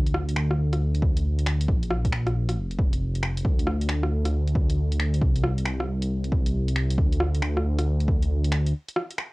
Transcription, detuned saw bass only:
Already playing: D2
0.36 D2
0.58 D2
1.68 A#1
2.12 A#1
2.35 A#1
2.57 F1
2.79 F1
3.45 D2
4.11 D2
5.22 C2
5.66 C2
5.87 C2
6.98 D2
7.42 D2
7.64 D2

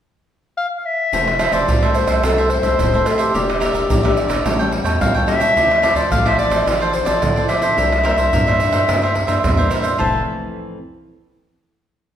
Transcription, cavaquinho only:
1.13 F4 A4 C5 E5
1.27 muted cavaquinho stroke
1.39 F4 A4 C5 E5
1.52 A4 C5 E5
1.68 F4 A4 C5 E5
1.83 A4 C5 E5
2.08 A4 C5 E5
2.23 F4 A4 C5 E5
2.38 A4 C5 E5
2.50 muted cavaquinho stroke
2.63 A4 C5 E5
2.93 A4 C5 E5
3.05 F4 A4 C5 E5
3.18 A4 C5 E5
3.34 G4 A#4 D5 E5
3.49 muted cavaquinho stroke
3.60 G4 A#4 D5 E5
3.73 A#4 D5 E5
3.89 G4 A#4 D5 E5
4.03 A#4 D5 E5
4.28 A#4 D5 E5
4.44 G4 A4 C#5 G5
4.59 A4 C#5 G5
4.72 muted cavaquinho stroke
4.84 A4 C#5 G5
5.15 A4 C#5 G5
5.27 G4 A4 C#5 G5
5.40 A4 C#5 G5
5.56 F4 A4 C5 D5
5.70 muted cavaquinho stroke
5.82 F4 A4 C5 D5
5.95 A4 C5 D5
6.11 F4 A4 C5 D5
6.25 A4 C5 D5
6.50 A4 C5 D5
6.66 F4 A4 C5 D5
6.80 A4 C5 D5
6.93 muted cavaquinho stroke
7.05 A4 C5 D5
7.36 A4 C5 D5
7.48 F4 A4 C5 D5
7.62 A4 C5 D5
7.77 E4 A#4 C5 E5
7.92 muted cavaquinho stroke
8.03 E4 A#4 C5 E5
8.17 A#4 C5 E5
8.33 E4 A#4 C5 E5
8.47 A#4 C5 E5
8.72 A#4 C5 E5
8.88 E4 A#4 C5 E5
9.02 A#4 C5 E5
9.15 muted cavaquinho stroke
9.27 A#4 C5 E5
9.57 A#4 C5 E5
9.70 E4 A#4 C5 E5
9.82 A#4 C5 E5
9.98 F4 A4 C5 E5

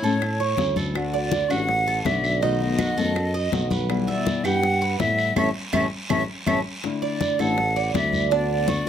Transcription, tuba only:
0.02 A2
0.58 D2
1.50 A1
2.05 B1
2.97 F#2
3.52 B1
4.44 G2
5.00 A2
5.36 A1
5.72 A1
6.10 A1
6.47 A1
7.39 A1
7.94 D2

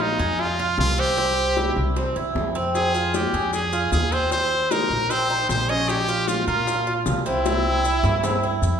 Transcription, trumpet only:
0.01 D#4
0.40 F4
0.80 F4
1.00 G4
2.76 G#4
3.16 G4
3.54 G#4
3.93 G#4
4.12 C5
4.32 C5
4.72 A#4
5.10 C5
5.50 C5
5.70 D#5
5.89 G4
6.28 F4
6.47 F4
7.27 E4

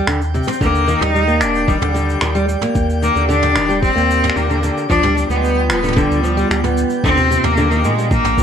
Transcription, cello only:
0.61 A#3
1.01 D#4
1.41 D4
1.68 G3
3.03 A#3
3.30 D4
3.83 C4
4.35 A#3
4.89 D4
5.29 B3
5.36 G#3
5.43 B3
5.69 B3
5.97 G3
7.04 C4
7.45 A#3
7.85 G#3
8.12 A#3

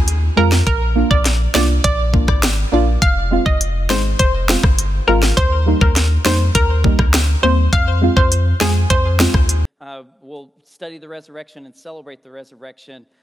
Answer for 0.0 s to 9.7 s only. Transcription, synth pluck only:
0.37 A#4
0.67 A#4
1.11 D5
1.55 D5
1.84 D5
3.02 F5
3.46 D#5
3.90 C5
4.19 C5
5.08 A#4
5.37 C5
5.81 A#4
6.26 C5
6.55 A#4
7.43 C5
7.73 F5
8.17 C5
8.61 G#4
8.90 C5

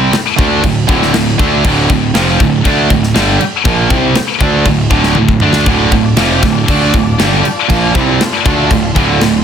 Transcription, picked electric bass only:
Already playing: C2
0.14 muted picked electric bass stroke
0.39 D2
0.64 D1
0.89 D1
1.15 D1
1.40 D2
1.65 D1
1.90 D1
2.14 F1
2.40 D1
2.66 D2
2.91 D1
3.15 G1
3.41 muted picked electric bass stroke
3.65 A#1
3.91 C2
4.17 muted picked electric bass stroke
4.41 D2
4.66 D1
4.91 D1
5.17 D1
5.42 D2
5.67 D1
5.92 D1
6.17 F1
6.43 D1
6.69 D2
6.94 D1
7.20 G1
7.45 muted picked electric bass stroke
7.70 A#1
7.96 C2
8.20 muted picked electric bass stroke
8.46 D2
8.71 D1
8.96 D1
9.23 D1

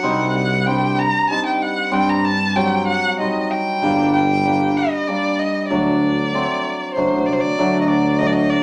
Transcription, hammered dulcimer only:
0.03 G3 C4 D#4
0.67 G3 C4 D4
1.30 G3 C4 D#4
1.91 G3 C4 D4
2.55 F#3 G3 C4
3.20 G3 C4 D#4
3.82 G3 A#3 D4
4.45 G3 A#3 D4
5.08 G3 A#3 D4
5.70 F#3 A3 D4
6.33 F#3 A3 C4
6.96 F#3 A3 D4
7.58 F#3 A3 D4
8.20 F#3 A3 D4

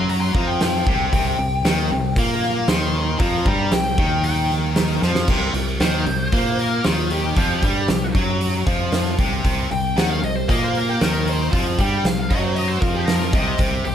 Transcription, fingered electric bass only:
Already playing: F#2
0.35 F2
0.87 C2
1.13 C2
1.39 C2
1.65 D#2
1.91 C2
2.16 A#2
2.68 D#2
3.20 F2
3.46 G2
3.72 C2
3.98 D#2
5.03 F2
5.28 C2
5.54 C2
5.80 D#2
6.06 C2
6.33 A#2
6.85 D#2
7.37 F2
7.63 G2
7.89 C2
8.15 F#2
8.67 F2
9.19 C2
9.45 C2
9.71 C2
9.98 D#2
10.23 C2
10.49 A#2
11.01 D#2
11.53 F2
11.78 G2
12.04 C2
12.31 F#2
12.82 F2
13.33 C2
13.59 C2
13.86 C2

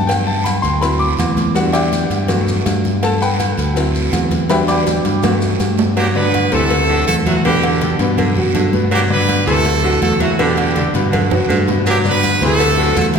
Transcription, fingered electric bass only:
Already playing: G2
0.63 D2
1.18 E2
2.10 G2
2.66 G2
3.57 D2
4.13 E2
5.05 G2
5.60 G2
6.53 D2
7.08 E2
7.99 G2
8.36 F#2
8.55 G2
9.47 D2
10.02 E2
10.94 G2
11.31 F#2
11.49 G2
12.41 D2
12.97 E2

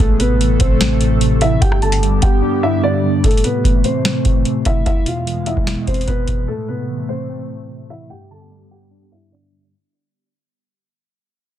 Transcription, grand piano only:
0.00 A3 A4
0.20 B3 B4
0.60 C4 C5
1.42 E4 E5
1.62 G4 G5
1.82 A4 A5
2.22 G4 G5
2.63 E4 E5
2.83 D4 D5
3.24 A3 A4
3.44 B3 B4
3.85 C4 C5
4.66 E4 E5
4.86 E4 E5
5.07 F4 F5
5.47 E4 E5
5.87 C4 C5
6.08 B3 B4
6.48 A3 A4
6.68 B3 B4
7.09 C4 C5
7.90 E4 E5
8.10 G4 G5
8.31 A4 A5
8.71 G4 G5
9.12 E4 E5
9.32 D4 D5

